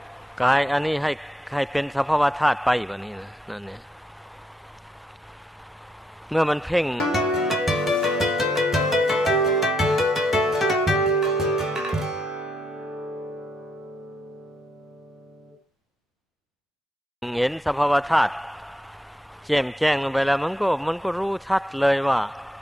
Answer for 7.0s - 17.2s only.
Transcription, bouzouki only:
7.00 7.13 B2 medium
7.00 7.14 F#3 medium
7.00 7.14 B3 medium
7.00 7.14 E4 medium
7.15 7.32 B2 soft
7.15 7.33 F#3 medium
7.15 7.34 B3 medium
7.15 7.33 E4 medium
7.34 7.50 B2 medium
7.34 7.51 F#3 medium
7.34 7.50 B3 medium
7.34 7.49 E4 medium
7.50 7.68 F#3 soft
7.50 7.68 B3 soft
7.50 7.67 E4 soft
7.68 7.87 G2 medium
7.68 7.87 D3 medium
7.68 7.87 B3 medium
7.68 7.85 F4 medium
7.86 8.02 D3 soft
7.86 8.03 B3 soft
7.86 8.03 F4 soft
8.02 8.20 G2 medium
8.02 8.20 D3 medium
8.02 8.19 B3 medium
8.02 8.19 F4 medium
8.20 8.37 G2 medium
8.20 8.38 D3 medium
8.20 8.39 B3 medium
8.20 8.39 F4 medium
8.38 8.56 G2 medium
8.38 8.57 D3 medium
8.38 8.56 B3 medium
8.38 8.54 F4 medium
8.55 8.72 D3 soft
8.55 8.74 B3 soft
8.55 8.73 F4 soft
8.73 8.92 G2 medium
8.73 8.93 D3 medium
8.73 8.92 C4 medium
8.73 8.90 E4 medium
8.91 9.08 D3 soft
8.91 9.09 C4 soft
8.91 9.09 E4 soft
9.08 9.26 G2 medium
9.08 9.25 D3 medium
9.08 9.25 C4 medium
9.08 9.24 E4 medium
9.25 9.43 G2 soft
9.25 9.45 D3 medium
9.25 9.45 C4 medium
9.25 9.45 E4 medium
9.45 9.62 G2 medium
9.45 9.63 D3 medium
9.45 9.62 C4 medium
9.45 9.61 E4 medium
9.62 9.79 D3 soft
9.62 9.80 C4 soft
9.62 9.79 E4 soft
9.79 9.99 A2 medium
9.79 9.99 D3 medium
9.79 9.99 A3 medium
9.79 9.97 F#4 medium
9.98 10.15 D3 soft
9.98 10.16 A3 soft
9.98 10.16 F#4 soft
10.15 10.33 A2 medium
10.15 10.33 D3 medium
10.15 10.32 A3 medium
10.15 10.32 F#4 medium
10.33 10.51 A2 medium
10.33 10.52 D3 medium
10.33 10.53 A3 medium
10.33 10.52 F#4 medium
10.52 10.69 A2 medium
10.52 10.70 D3 medium
10.52 10.69 A3 medium
10.52 10.68 F#4 medium
10.70 10.87 D3 soft
10.70 10.87 A3 soft
10.70 10.87 F#4 soft
10.87 11.06 A2 medium
10.87 11.07 D3 medium
10.87 11.06 B3 medium
10.87 11.05 G4 medium
11.06 11.22 D3 soft
11.06 11.23 B3 soft
11.06 11.23 G4 soft
11.22 11.40 A2 medium
11.22 11.40 D3 medium
11.22 11.39 B3 medium
11.22 11.39 G4 medium
11.40 11.57 A2 medium
11.40 11.58 D3 medium
11.40 11.59 B3 medium
11.40 11.59 G4 medium
11.58 11.76 A2 medium
11.58 11.76 D3 medium
11.58 11.76 B3 medium
11.58 11.74 G4 medium
11.75 11.93 D3 soft
11.75 11.94 B3 soft
11.75 11.93 G4 medium
11.89 15.48 A2 medium
11.94 15.53 D3 medium
11.94 15.57 B3 medium
12.02 15.60 G4 medium

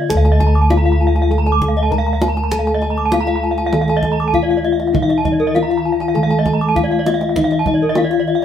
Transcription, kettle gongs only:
0.00 0.66 D3 medium
0.10 1.87 A4 medium
0.14 3.71 D2 loud
0.71 0.79 D#4 soft
1.92 2.00 D#4 soft
2.52 4.29 A4 medium
3.13 3.21 D#4 soft
3.73 5.50 D#3 medium
4.33 4.41 D#4 soft
4.94 5.55 D#4 medium
5.56 5.64 D#4 soft
6.17 7.93 D#3 medium
6.78 6.86 D#4 soft
7.37 7.97 D#4 medium
7.98 8.06 D#4 medium

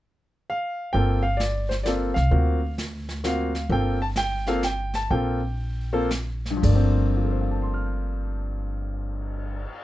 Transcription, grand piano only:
0.50 0.92 F5 medium
0.93 1.21 A#3 medium
0.93 1.22 C4 medium
0.93 1.21 F4 medium
0.93 1.22 A4 medium
0.93 1.25 G5 medium
1.23 1.39 F5 medium
1.37 1.70 D5 medium
1.69 1.74 C5 medium
1.83 2.13 A#3 medium
1.83 2.13 C4 medium
1.83 2.14 F4 medium
1.83 2.14 A4 medium
1.83 1.91 D5 medium
2.14 2.73 F5 medium
2.31 2.59 A#3 medium
2.31 2.59 C4 medium
2.31 2.59 F4 medium
2.31 2.60 F#4 medium
3.24 3.51 A#3 medium
3.24 3.51 C4 medium
3.24 3.51 F4 medium
3.24 3.52 F#4 medium
3.24 3.68 F5 medium
3.70 3.97 A#3 medium
3.70 3.97 C4 medium
3.70 3.98 F4 soft
3.70 3.98 A4 medium
3.70 3.99 G5 medium
4.02 4.07 A5 medium
4.17 4.45 G5 medium
4.48 4.61 A#3 medium
4.48 4.61 C4 medium
4.48 4.62 F4 medium
4.48 4.62 A4 medium
4.48 4.62 F5 medium
4.64 4.96 G5 medium
4.95 5.10 A5 medium
5.10 5.39 A#3 medium
5.10 5.40 C4 soft
5.10 5.40 F4 medium
5.10 5.40 A4 medium
5.10 6.06 G5 medium
5.93 6.08 A#3 medium
5.93 6.08 C4 medium
5.93 6.09 F4 medium
5.93 6.09 A4 medium
6.50 9.56 G2 medium
6.57 9.62 F3 medium
6.63 9.69 A3 medium
6.63 9.66 D5 medium
6.69 9.75 A#3 medium
6.75 9.81 C4 medium
7.17 9.83 F4 soft
7.24 9.83 A4 soft
7.32 9.83 C5 soft
7.41 9.83 F5 soft
7.51 9.83 A5 soft
7.62 9.83 C6 soft
7.74 9.83 F6 soft

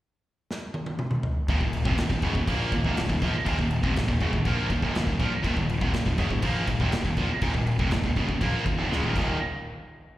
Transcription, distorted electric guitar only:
1.49 1.59 D#2 medium
1.49 1.60 A#2 loud
1.61 1.81 D#2 medium
1.61 1.81 A#2 medium
1.85 1.96 F2 medium
1.85 1.97 C3 medium
1.97 2.09 D#2 medium
1.97 2.09 A#2 medium
2.10 2.23 D#2 medium
2.10 2.23 A#2 medium
2.23 2.35 F#2 medium
2.23 2.35 C#3 medium
2.35 2.48 D#2 medium
2.35 2.47 A#2 medium
2.48 2.72 A#2 medium
2.48 2.72 F3 loud
2.48 2.72 A#3 loud
2.74 2.85 D#2 medium
2.74 2.84 A#2 medium
2.86 2.96 D#2 medium
2.86 2.96 A#2 loud
2.97 3.08 D#2 medium
2.97 3.09 A#2 medium
3.09 3.22 D#2 medium
3.09 3.21 A#2 medium
3.22 3.34 A#2 medium
3.22 3.34 F3 loud
3.33 muted distorted electric guitar stroke medium
3.45 3.57 D#2 medium
3.45 3.57 A#2 loud
3.58 3.79 D#2 medium
3.58 3.79 A#2 medium
3.83 3.95 F2 medium
3.83 3.95 C3 loud
3.95 4.07 D#2 medium
3.95 4.07 A#2 medium
4.08 4.20 D#2 medium
4.08 4.20 A#2 medium
4.20 4.32 F#2 medium
4.20 4.33 C#3 loud
4.33 4.45 D#2 medium
4.33 4.44 A#2 medium
4.46 4.69 A#2 loud
4.46 4.70 F3 loud
4.46 4.70 A#3 loud
4.70 4.82 D#2 medium
4.70 4.83 A#2 medium
4.83 4.94 D#2 medium
4.83 4.95 A#2 loud
4.96 5.06 D#2 medium
4.96 5.07 A#2 medium
5.08 5.20 D#2 medium
5.08 5.18 A#2 medium
5.20 5.31 A#2 loud
5.20 5.32 F3 loud
5.33 muted distorted electric guitar stroke medium
5.43 5.55 D#2 loud
5.43 5.55 A#2 loud
5.56 5.76 D#2 medium
5.56 5.76 A#2 medium
5.81 5.93 F2 medium
5.81 5.93 C3 medium
5.93 6.05 D#2 medium
5.93 6.05 A#2 medium
6.06 6.18 D#2 medium
6.06 6.18 A#2 medium
6.18 6.30 F#2 medium
6.18 6.30 C#3 medium
6.31 6.43 D#2 medium
6.31 6.41 A#2 medium
6.43 6.66 A#2 loud
6.43 6.67 F3 loud
6.43 6.67 A#3 loud
6.67 6.79 D#2 medium
6.67 6.79 A#2 medium
6.80 6.92 D#2 medium
6.80 6.92 A#2 medium
6.93 7.04 D#2 medium
6.93 7.04 A#2 medium
7.05 7.18 D#2 medium
7.05 7.16 A#2 medium
7.18 7.29 A#2 medium
7.18 7.29 F3 loud
7.31 muted distorted electric guitar stroke medium
7.42 7.53 D#2 medium
7.42 7.53 A#2 loud
7.54 7.74 D#2 medium
7.54 7.74 A#2 medium
7.79 7.91 F2 medium
7.79 7.91 C3 medium
7.92 8.04 D#2 medium
7.92 8.05 A#2 medium
8.05 8.16 D#2 medium
8.05 8.17 A#2 medium
8.17 8.28 F#2 medium
8.17 8.28 C#3 loud
8.30 8.42 D#2 medium
8.30 8.40 A#2 medium
8.41 8.65 A#2 loud
8.41 8.65 F3 loud
8.41 8.66 A#3 loud
8.66 8.77 D#2 medium
8.66 8.79 A#2 medium
8.79 8.90 D#2 medium
8.79 8.91 A#2 loud
8.92 9.03 C#3 loud
8.92 9.03 G#3 loud
9.04 9.15 D#2 medium
9.04 9.15 A#2 medium
9.16 9.36 D#2 medium
9.16 9.36 A#2 medium
9.16 9.36 D#3 loud

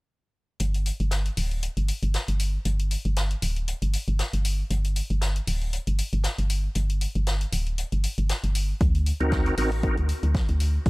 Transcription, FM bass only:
0.60 0.91 G1 medium
1.00 1.30 G1 medium
1.37 1.68 D1 medium
1.77 1.92 G1 medium
2.03 2.17 G1 medium
2.28 2.58 G1 medium
2.65 2.96 G1 loud
3.05 3.35 G1 medium
3.42 3.73 D1 medium
3.82 3.97 G1 medium
4.08 4.22 G1 medium
4.33 4.63 G1 medium
4.71 5.01 G1 medium
5.10 5.40 G1 medium
5.47 5.78 D1 medium
5.87 6.02 G1 medium
6.13 6.27 G1 medium
6.38 6.68 G1 medium
6.76 7.07 G1 loud
7.15 7.45 G1 medium
7.53 7.83 D1 medium
7.92 8.07 G1 medium
8.18 8.33 G1 medium
8.44 8.74 G1 medium
8.81 9.12 D2 medium
9.21 9.50 D2 medium
9.58 9.89 A1 medium
9.97 10.12 D2 medium
10.23 10.38 D2 medium
10.49 10.79 D2 medium
10.86 10.89 D2 loud

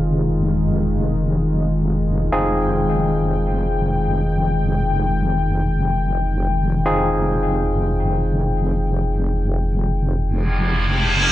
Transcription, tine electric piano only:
0.00 2.29 C4 medium
0.00 2.30 D#4 medium
0.00 2.30 F4 medium
0.00 2.29 G#4 medium
2.32 6.82 C4 medium
2.32 6.82 D#4 medium
2.32 6.82 F4 medium
2.32 6.82 G#4 medium
6.85 11.32 C4 medium
6.85 11.32 D#4 medium
6.85 11.32 F4 medium
6.85 11.32 G#4 medium

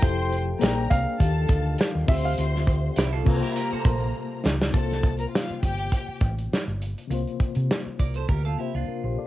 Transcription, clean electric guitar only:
2.98 3.13 E4 medium
2.98 3.12 G4 medium
3.13 3.41 F4 medium
3.13 3.41 A4 medium
3.43 3.56 E4 medium
3.43 3.55 G4 medium
3.56 3.71 G4 medium
3.56 3.71 A#4 medium
3.72 4.57 A4 medium
3.72 4.57 C5 medium
8.00 8.15 A#4 soft
8.00 8.15 D5 medium
8.16 8.29 A4 soft
8.16 8.28 C5 medium
8.29 8.44 G4 medium
8.29 8.44 A#4 medium
8.45 8.58 F4 medium
8.45 8.58 A4 medium
8.59 8.74 E4 soft
8.59 8.74 G4 medium
8.75 9.27 D4 medium
8.75 9.27 F4 medium

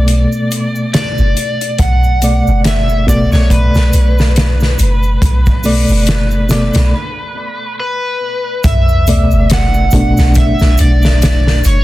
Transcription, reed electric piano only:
0.00 2.17 B2 medium
0.00 2.18 A3 medium
0.00 2.19 D5 loud
2.23 3.04 B2 medium
2.23 3.04 A3 medium
2.23 3.04 D5 medium
3.06 5.60 B2 medium
3.06 5.61 A3 medium
3.06 5.61 D5 loud
5.64 6.46 B2 medium
5.64 6.46 A3 medium
5.64 6.47 D5 medium
6.49 6.93 B2 medium
6.49 6.93 A3 medium
6.49 6.94 D5 loud
9.07 9.89 B2 medium
9.07 9.89 A3 medium
9.07 9.90 D5 medium
9.92 11.84 B2 medium
9.92 11.84 A3 medium
9.92 11.84 D4 medium

